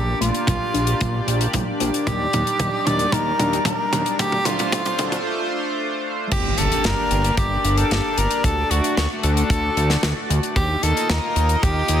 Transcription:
0.00 0.14 A#1 loud
0.00 2.03 A#3 medium
0.00 6.28 D4 medium
0.00 0.21 G4 loud
0.00 2.05 G4 medium
0.00 4.15 D5 loud
0.21 0.31 A#1 medium
0.21 0.46 A3 medium
0.21 1.76 F4 loud
0.21 closed hi-hat medium
0.34 closed hi-hat medium
0.47 0.58 A#1 medium
0.47 0.73 A#3 medium
0.47 kick loud
0.47 closed hi-hat loud
0.47 mid tom medium
0.74 0.94 A#1 medium
0.74 0.93 D4 medium
0.74 closed hi-hat medium
0.87 closed hi-hat medium
1.01 1.21 A#1 loud
1.01 1.12 A#3 medium
1.01 kick medium
1.01 closed hi-hat medium
1.01 mid tom medium
1.27 1.47 A#1 loud
1.27 closed hi-hat medium
1.41 closed hi-hat medium
1.53 1.64 A#1 medium
1.53 1.72 A3 medium
1.53 kick medium
1.53 closed hi-hat loud
1.53 mid tom medium
1.80 1.90 A#1 medium
1.80 2.05 F3 loud
1.80 closed hi-hat medium
1.94 closed hi-hat medium
2.07 2.27 D#2 loud
2.07 2.18 G3 loud
2.07 4.17 G3 medium
2.07 4.17 D#4 medium
2.07 2.88 G4 loud
2.07 kick medium
2.07 closed hi-hat medium
2.07 mid tom medium
2.33 2.43 D#2 medium
2.33 2.59 A#3 medium
2.33 closed hi-hat medium
2.33 mid tom medium
2.47 closed hi-hat medium
2.60 2.70 D#2 medium
2.60 kick loud
2.60 closed hi-hat loud
2.60 mid tom medium
2.86 3.06 D#2 medium
2.86 2.98 D4 medium
2.86 3.15 D5 loud
2.86 closed hi-hat medium
2.86 mid tom medium
2.99 closed hi-hat medium
3.12 3.33 D#2 loud
3.12 3.38 D#4 loud
3.12 3.65 A#4 loud
3.12 kick loud
3.12 closed hi-hat medium
3.12 mid tom medium
3.39 3.59 D#2 medium
3.39 3.58 D4 loud
3.39 closed hi-hat medium
3.39 mid tom medium
3.53 closed hi-hat medium
3.65 3.76 D#2 medium
3.65 3.85 A#3 medium
3.65 4.21 A#4 loud
3.65 kick loud
3.65 closed hi-hat medium
3.65 mid tom medium
3.93 4.03 D#2 medium
3.93 4.18 G3 medium
3.93 closed hi-hat medium
3.93 mid tom medium
4.06 closed hi-hat medium
4.19 4.39 D2 medium
4.19 6.29 A3 medium
4.19 6.29 F4 medium
4.19 4.47 G4 loud
4.19 6.29 C5 loud
4.19 kick medium
4.19 closed hi-hat medium
4.19 mid tom medium
4.32 mid tom medium
4.45 4.56 D2 medium
4.45 4.71 A3 medium
4.45 5.25 F4 medium
4.45 closed hi-hat loud
4.45 mid tom loud
4.59 closed hi-hat medium
4.59 mid tom medium
4.72 4.82 D2 medium
4.72 4.98 C4 medium
4.72 kick loud
4.72 closed hi-hat medium
4.72 mid tom loud
4.85 closed hi-hat medium
4.85 mid tom medium
4.99 5.19 D2 loud
4.99 5.17 D4 medium
4.99 closed hi-hat medium
4.99 mid tom loud
5.12 closed hi-hat medium
5.12 mid tom medium
6.31 6.52 G1 loud
6.31 8.42 A#3 medium
6.31 10.52 D4 medium
6.31 8.42 G4 medium
6.31 6.60 G4 loud
6.31 10.52 D5 loud
6.31 kick loud
6.31 closed hi-hat medium
6.31 crash medium
6.31 impact medium
6.58 6.68 G1 medium
6.58 6.87 A4 loud
6.58 closed hi-hat loud
6.72 closed hi-hat medium
6.84 6.95 G1 medium
6.84 7.37 A#4 loud
6.84 snare loud
6.84 closed hi-hat medium
7.11 7.31 G1 loud
7.11 closed hi-hat medium
7.24 closed hi-hat medium
7.37 7.58 G1 loud
7.37 7.79 G4 loud
7.37 kick loud
7.37 closed hi-hat medium
7.65 7.84 G1 loud
7.65 closed hi-hat medium
7.77 8.19 A4 loud
7.77 closed hi-hat medium
7.91 8.01 G1 medium
7.91 snare loud
7.91 closed hi-hat medium
8.18 8.28 G1 medium
8.18 8.46 A#4 loud
8.18 closed hi-hat loud
8.31 closed hi-hat medium
8.44 8.64 D2 loud
8.44 10.54 A3 medium
8.44 10.54 F#4 medium
8.44 8.72 A4 loud
8.44 kick loud
8.44 closed hi-hat medium
8.71 8.81 D2 medium
8.71 8.97 F#4 medium
8.71 closed hi-hat medium
8.84 closed hi-hat medium
8.97 9.07 D2 loud
8.97 9.09 F#4 medium
8.97 snare loud
8.97 closed hi-hat loud
9.23 9.44 D2 loud
9.23 10.26 A4 loud
9.23 closed hi-hat medium
9.37 closed hi-hat medium
9.50 9.70 D2 loud
9.50 kick loud
9.50 closed hi-hat medium
9.77 9.97 D2 loud
9.77 closed hi-hat medium
9.90 snare soft
9.90 closed hi-hat medium
10.03 10.13 D2 medium
10.03 snare loud
10.03 closed hi-hat loud
10.30 10.40 D2 loud
10.30 closed hi-hat loud
10.43 closed hi-hat medium
10.56 10.76 D#2 medium
10.56 12.00 A#3 medium
10.56 12.00 D#4 medium
10.56 12.00 F4 medium
10.56 10.85 G4 loud
10.56 12.00 D#5 loud
10.56 kick loud
10.56 closed hi-hat medium
10.83 10.93 D#2 medium
10.83 11.11 A4 loud
10.83 closed hi-hat medium
10.97 closed hi-hat medium
11.10 11.20 D#2 medium
11.10 11.64 A#4 loud
11.10 snare loud
11.10 closed hi-hat medium
11.36 11.56 D#2 medium
11.36 closed hi-hat medium
11.49 closed hi-hat medium
11.63 11.83 D#2 loud
11.63 12.00 G4 loud
11.63 kick loud
11.63 closed hi-hat medium
11.88 12.00 D#2 loud
11.88 closed hi-hat loud

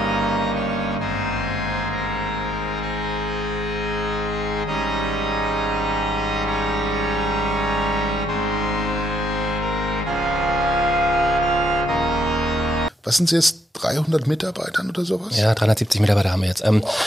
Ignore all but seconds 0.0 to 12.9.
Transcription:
0.00 0.97 G1 medium
0.00 0.97 G2 medium
0.00 0.97 A#3 medium
0.00 0.97 C#4 medium
0.00 0.97 D#4 soft
0.00 0.51 D#5 medium
0.00 0.51 A#5 medium
0.00 0.51 D#6 loud
0.55 0.94 C#5 medium
0.55 0.94 C#6 medium
1.00 4.63 G#1 medium
1.00 4.63 G#2 medium
1.00 4.63 G#3 soft
1.00 4.63 C4 soft
1.00 4.63 D#4 soft
1.00 1.88 C5 medium
1.00 1.88 G#5 medium
1.00 1.88 C6 loud
1.91 2.79 A#4 medium
1.91 2.79 A#5 medium
2.82 4.63 G#4 medium
2.82 4.63 D#5 medium
2.82 4.63 G#5 medium
4.67 8.23 G#1 medium
4.67 8.24 G#2 medium
4.67 8.23 G3 medium
4.67 8.23 C#4 medium
4.67 8.23 D#4 medium
4.67 6.43 D#5 medium
4.67 6.43 A#5 medium
4.67 6.43 D#6 loud
6.47 8.23 C#5 medium
6.47 8.23 A#5 medium
6.47 8.23 C#6 loud
8.27 10.02 G#1 medium
8.27 10.03 G#2 medium
8.27 10.02 G#3 medium
8.27 10.03 C4 medium
8.27 10.02 D#4 soft
8.27 9.58 C5 medium
8.27 9.58 G#5 medium
8.27 9.58 C6 loud
9.61 9.99 A#4 medium
9.61 9.99 A#5 loud
10.06 11.83 C#1 medium
10.06 11.83 C#2 medium
10.06 11.83 F3 medium
10.06 11.83 C#4 medium
10.06 11.83 F4 medium
10.06 11.38 G#4 medium
10.06 11.38 F5 medium
10.06 11.38 G#5 loud
11.42 11.81 F5 medium
11.42 11.81 F6 loud
11.87 12.88 D#1 medium
11.87 12.88 D#2 medium
11.87 12.88 A#3 medium
11.87 12.88 C#4 medium
11.87 12.88 D#4 medium
11.87 12.88 D#5 loud
11.87 12.88 A#5 loud
11.87 12.88 D#6 loud

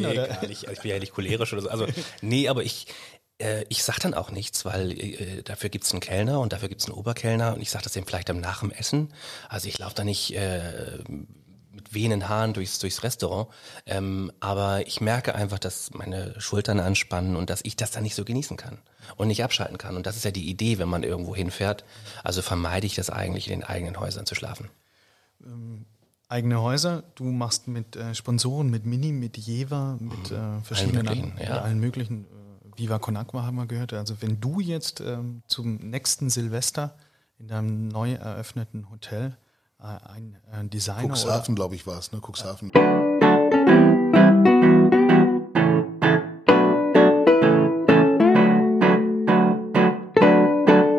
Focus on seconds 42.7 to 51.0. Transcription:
42.75 42.98 D3 medium
42.75 42.98 F#3 medium
42.75 42.98 A3 medium
42.75 42.98 D4 medium
42.75 43.19 D4 medium
42.75 42.99 F#4 medium
42.75 43.19 B4 loud
43.21 43.34 D3 medium
43.21 43.34 F#3 medium
43.21 43.34 A3 medium
43.21 43.34 D4 medium
43.21 43.52 D4 medium
43.21 43.34 F#4 medium
43.21 43.50 A4 medium
43.52 43.68 C#4 medium
43.52 43.66 A4 medium
43.67 43.91 E3 medium
43.67 43.91 G3 medium
43.67 44.12 B3 medium
43.67 43.91 C4 medium
43.67 43.92 E4 medium
43.67 44.11 G4 medium
43.67 43.92 B4 medium
44.13 44.27 E3 medium
44.13 44.27 G3 medium
44.13 44.45 G3 medium
44.13 44.27 C4 medium
44.13 44.47 E4 medium
44.13 44.28 E4 medium
44.13 44.28 B4 medium
44.45 44.90 B3 medium
44.45 44.92 F#4 medium
44.62 44.85 E3 medium
44.62 44.85 G3 medium
44.62 44.85 B3 medium
44.62 44.85 F#4 medium
44.92 45.37 B3 medium
44.92 45.36 G4 medium
45.09 45.21 E3 medium
45.09 45.21 G3 medium
45.09 45.21 B3 medium
45.09 45.21 F#4 medium
45.55 45.78 A2 medium
45.55 45.78 C#3 medium
45.55 45.78 E3 medium
45.55 45.78 A3 medium
45.55 45.78 C#4 medium
45.55 45.79 A4 medium
46.02 46.14 A2 medium
46.02 46.14 C#3 medium
46.02 46.14 E3 medium
46.02 46.14 A3 medium
46.02 46.14 C#4 medium
46.02 46.15 A4 medium
46.48 46.71 B2 medium
46.48 46.71 F#3 medium
46.48 46.71 A3 medium
46.48 46.92 D4 medium
46.48 46.72 D4 medium
46.48 46.72 F#4 medium
46.48 46.96 B4 loud
46.95 47.07 B2 medium
46.95 47.07 F#3 medium
46.95 47.07 A3 medium
46.95 47.25 D4 medium
46.95 47.07 D4 medium
46.95 47.08 F#4 medium
46.95 47.27 A4 medium
47.27 47.84 E4 medium
47.27 47.90 B4 loud
47.42 47.64 A2 medium
47.42 47.65 C#3 medium
47.42 47.65 E3 medium
47.42 47.65 A3 medium
47.42 47.65 C#4 medium
47.42 47.65 A4 medium
47.88 48.00 A2 medium
47.88 48.00 C#3 medium
47.88 48.01 E3 medium
47.88 48.01 A3 medium
47.88 48.18 C#4 medium
47.88 48.01 C#4 medium
47.88 48.20 A4 medium
47.88 48.01 A4 medium
48.20 50.02 A3 medium
48.20 50.02 F#4 medium
48.35 48.58 D3 medium
48.35 48.58 F#3 medium
48.35 48.58 A3 medium
48.35 48.58 D4 medium
48.35 48.58 F#4 medium
48.35 48.58 B4 medium
48.81 48.93 D3 medium
48.81 48.94 F#3 medium
48.81 48.94 A3 medium
48.81 48.94 D4 medium
48.81 48.94 F#4 medium
48.81 48.94 B4 medium
49.27 49.51 D3 medium
49.27 49.51 F#3 medium
49.27 49.51 A3 medium
49.27 49.51 D4 medium
49.27 49.51 F#4 medium
49.27 49.51 B4 medium
49.74 49.87 D3 medium
49.74 49.87 F#3 medium
49.74 49.87 A3 medium
49.74 49.87 D4 medium
49.74 49.87 F#4 medium
49.74 49.87 B4 medium
50.17 50.44 D3 medium
50.17 50.21 A4 medium
50.21 50.44 F#3 medium
50.21 50.44 A3 medium
50.21 50.44 D4 medium
50.21 50.65 D4 medium
50.21 50.44 F#4 medium
50.21 50.69 B4 loud
50.21 50.45 B4 medium
50.67 50.79 D3 medium
50.67 50.80 F#3 medium
50.67 50.80 A3 medium
50.67 50.80 D4 medium
50.67 50.99 D4 medium
50.67 50.80 F#4 medium
50.67 50.99 A4 loud
50.67 50.80 B4 medium

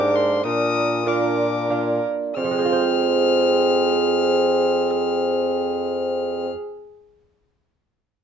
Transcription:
0.00 0.40 G#2 medium
0.00 0.45 G#2 medium
0.00 0.40 A#3 medium
0.00 0.41 D4 medium
0.00 0.43 D4 medium
0.00 0.41 G4 medium
0.00 0.44 A#4 medium
0.00 0.17 D6 medium
0.15 0.45 C6 medium
0.44 1.99 A#2 medium
0.44 2.00 A#2 medium
0.44 1.05 D4 medium
0.44 1.04 A#4 medium
0.44 1.09 D#6 loud
1.06 1.66 A#3 soft
1.06 1.66 D4 soft
1.06 2.01 D4 medium
1.06 1.66 F4 medium
1.06 2.09 A#4 medium
1.06 2.04 D6 medium
1.70 2.33 A#3 soft
1.70 2.33 D4 soft
1.70 2.33 F4 medium
2.36 6.50 F2 medium
2.36 6.50 C4 medium
2.36 6.50 G#4 medium
2.36 6.49 F6 medium
2.44 6.57 F3 medium
2.51 6.64 G#3 medium
2.58 6.71 C4 medium
2.65 6.78 F4 medium
2.72 6.85 C5 medium

